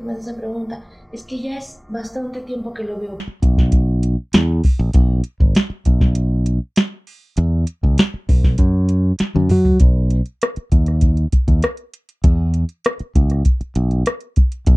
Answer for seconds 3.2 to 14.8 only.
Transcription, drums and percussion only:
3.42 kick medium
3.42 closed hi-hat medium
3.58 kick medium
3.58 snare soft
3.72 kick medium
3.72 closed hi-hat medium
4.03 closed hi-hat medium
4.33 snare medium
4.33 closed hi-hat loud
4.64 kick medium
4.64 open hi-hat medium
4.93 kick loud
4.93 closed hi-hat medium
5.24 closed hi-hat medium
5.40 kick medium
5.55 snare loud
5.55 closed hi-hat medium
5.85 kick medium
5.85 closed hi-hat medium
6.01 kick medium
6.01 snare soft
6.15 closed hi-hat medium
6.46 closed hi-hat medium
6.76 snare loud
6.76 closed hi-hat medium
7.07 open hi-hat medium
7.37 closed hi-hat medium
7.67 closed hi-hat medium
7.83 kick medium
7.98 snare loud
7.98 closed hi-hat medium
8.29 kick loud
8.29 open hi-hat soft
8.44 kick medium
8.44 snare soft
8.58 kick medium
8.58 closed hi-hat medium
8.89 closed hi-hat medium
9.19 snare medium
9.19 closed hi-hat medium
9.35 high tom medium
9.49 mid tom medium
9.49 open hi-hat medium
9.65 floor tom medium
9.80 kick medium
9.80 closed hi-hat medium
10.10 closed hi-hat medium
10.26 closed hi-hat soft
10.42 cross-stick loud
10.42 closed hi-hat medium
10.56 closed hi-hat soft
10.72 kick medium
10.72 closed hi-hat medium
10.86 cross-stick soft
10.86 closed hi-hat soft
11.01 kick medium
11.01 closed hi-hat medium
11.17 closed hi-hat soft
11.32 kick medium
11.32 closed hi-hat medium
11.48 kick medium
11.48 closed hi-hat soft
11.62 cross-stick medium
11.62 closed hi-hat medium
11.77 closed hi-hat soft
11.94 closed hi-hat medium
12.09 closed hi-hat soft
12.24 kick medium
12.24 closed hi-hat medium
12.54 closed hi-hat medium
12.69 closed hi-hat soft
12.85 cross-stick loud
12.85 closed hi-hat medium
12.99 closed hi-hat soft
13.15 kick medium
13.15 closed hi-hat medium
13.30 cross-stick soft
13.30 closed hi-hat soft
13.45 kick medium
13.45 closed hi-hat medium
13.61 closed hi-hat soft
13.75 closed hi-hat medium
13.91 closed hi-hat soft
14.06 cross-stick medium
14.06 closed hi-hat medium
14.21 closed hi-hat soft
14.36 kick medium
14.36 closed hi-hat medium
14.52 closed hi-hat soft
14.66 kick loud
14.66 closed hi-hat medium

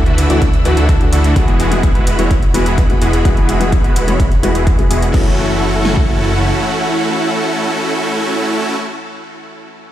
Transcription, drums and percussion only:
0.06 closed hi-hat soft
0.18 closed hi-hat medium
0.30 closed hi-hat soft
0.42 kick loud
0.42 closed hi-hat soft
0.54 closed hi-hat soft
0.65 closed hi-hat medium
0.77 closed hi-hat soft
0.89 kick loud
0.89 closed hi-hat soft
1.01 closed hi-hat soft
1.13 closed hi-hat medium
1.24 closed hi-hat soft
1.36 kick loud
1.36 closed hi-hat soft
1.48 closed hi-hat soft
1.60 closed hi-hat medium
1.72 closed hi-hat soft
1.83 kick loud
1.83 closed hi-hat soft
1.95 closed hi-hat soft
2.07 closed hi-hat medium
2.19 closed hi-hat soft
2.31 kick loud
2.31 closed hi-hat soft
2.43 closed hi-hat soft
2.54 closed hi-hat medium
2.66 closed hi-hat soft
2.78 kick loud
2.78 closed hi-hat soft
2.90 closed hi-hat soft
3.02 closed hi-hat medium
3.13 closed hi-hat soft
3.25 kick loud
3.25 closed hi-hat soft
3.37 closed hi-hat soft
3.49 closed hi-hat medium
3.61 closed hi-hat soft
3.72 kick loud
3.72 closed hi-hat soft
3.84 closed hi-hat soft
3.96 closed hi-hat medium
4.08 closed hi-hat soft
4.20 kick loud
4.20 closed hi-hat soft
4.32 closed hi-hat soft
4.43 closed hi-hat medium
4.55 closed hi-hat soft
4.67 kick loud
4.67 closed hi-hat soft
4.79 closed hi-hat soft
4.91 closed hi-hat medium
5.02 closed hi-hat soft
5.14 kick loud
5.14 crash medium
5.85 snare medium
5.97 kick medium

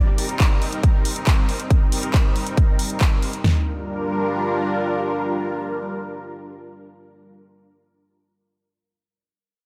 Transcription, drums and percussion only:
0.18 open hi-hat loud
0.29 closed hi-hat medium
0.40 kick loud
0.40 clap loud
0.40 closed hi-hat medium
0.62 open hi-hat medium
0.73 closed hi-hat medium
0.83 kick loud
0.83 closed hi-hat medium
1.05 open hi-hat loud
1.16 closed hi-hat medium
1.27 kick loud
1.27 clap loud
1.27 closed hi-hat medium
1.49 open hi-hat medium
1.60 closed hi-hat medium
1.70 kick loud
1.70 closed hi-hat medium
1.92 open hi-hat loud
2.03 closed hi-hat medium
2.14 kick loud
2.14 clap loud
2.14 closed hi-hat medium
2.36 open hi-hat medium
2.47 closed hi-hat medium
2.57 kick loud
2.57 closed hi-hat medium
2.79 open hi-hat loud
2.90 closed hi-hat medium
3.01 kick loud
3.01 clap loud
3.01 closed hi-hat medium
3.23 open hi-hat medium
3.33 closed hi-hat medium
3.44 snare loud
3.44 floor tom loud

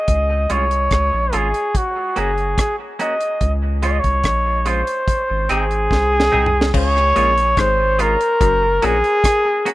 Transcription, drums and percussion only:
0.08 kick loud
0.08 closed hi-hat medium
0.50 closed hi-hat medium
0.71 closed hi-hat soft
0.91 kick loud
0.91 cross-stick loud
0.91 closed hi-hat medium
1.33 closed hi-hat medium
1.54 closed hi-hat medium
1.75 kick loud
1.75 closed hi-hat medium
2.16 closed hi-hat medium
2.38 closed hi-hat soft
2.58 kick loud
2.58 cross-stick loud
2.58 closed hi-hat medium
3.00 closed hi-hat medium
3.21 closed hi-hat medium
3.41 kick loud
3.41 closed hi-hat medium
3.83 closed hi-hat medium
4.04 kick medium
4.04 closed hi-hat soft
4.24 kick loud
4.24 cross-stick loud
4.24 closed hi-hat medium
4.66 closed hi-hat medium
4.87 closed hi-hat medium
5.08 kick loud
5.08 closed hi-hat medium
5.49 closed hi-hat medium
5.71 closed hi-hat soft
5.91 kick loud
5.91 snare medium
6.20 snare medium
6.33 mid tom medium
6.46 floor tom medium
6.61 snare medium
6.74 kick loud
6.74 crash loud
6.97 cross-stick medium
7.16 closed hi-hat medium
7.38 closed hi-hat soft
7.57 kick loud
7.57 cross-stick loud
7.57 closed hi-hat medium
7.99 closed hi-hat medium
8.21 closed hi-hat medium
8.41 kick loud
8.41 closed hi-hat medium
8.82 closed hi-hat medium
9.04 closed hi-hat soft
9.24 kick loud
9.24 cross-stick loud
9.24 closed hi-hat loud
9.66 closed hi-hat medium

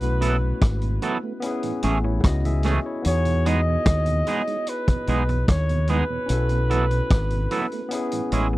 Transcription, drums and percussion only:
0.00 closed hi-hat medium
0.22 closed hi-hat medium
0.62 kick loud
0.62 cross-stick loud
0.62 closed hi-hat loud
0.81 closed hi-hat soft
1.02 closed hi-hat medium
1.42 closed hi-hat medium
1.63 closed hi-hat medium
1.82 closed hi-hat medium
2.24 kick loud
2.24 cross-stick loud
2.24 closed hi-hat medium
2.45 closed hi-hat medium
2.63 cross-stick medium
2.63 closed hi-hat medium
3.05 closed hi-hat medium
3.25 closed hi-hat medium
3.46 closed hi-hat medium
3.86 kick loud
3.86 cross-stick loud
3.86 closed hi-hat loud
4.06 closed hi-hat medium
4.27 closed hi-hat medium
4.47 closed hi-hat soft
4.67 closed hi-hat medium
4.88 kick medium
4.88 closed hi-hat medium
5.07 closed hi-hat medium
5.29 closed hi-hat soft
5.48 kick loud
5.48 cross-stick loud
5.48 closed hi-hat loud
5.69 closed hi-hat medium
5.88 closed hi-hat medium
6.29 closed hi-hat loud
6.49 closed hi-hat medium
6.71 closed hi-hat medium
6.91 closed hi-hat soft
7.10 kick loud
7.10 cross-stick loud
7.10 closed hi-hat loud
7.30 closed hi-hat soft
7.51 closed hi-hat medium
7.72 closed hi-hat soft
7.91 closed hi-hat medium
8.12 closed hi-hat medium
8.32 closed hi-hat medium

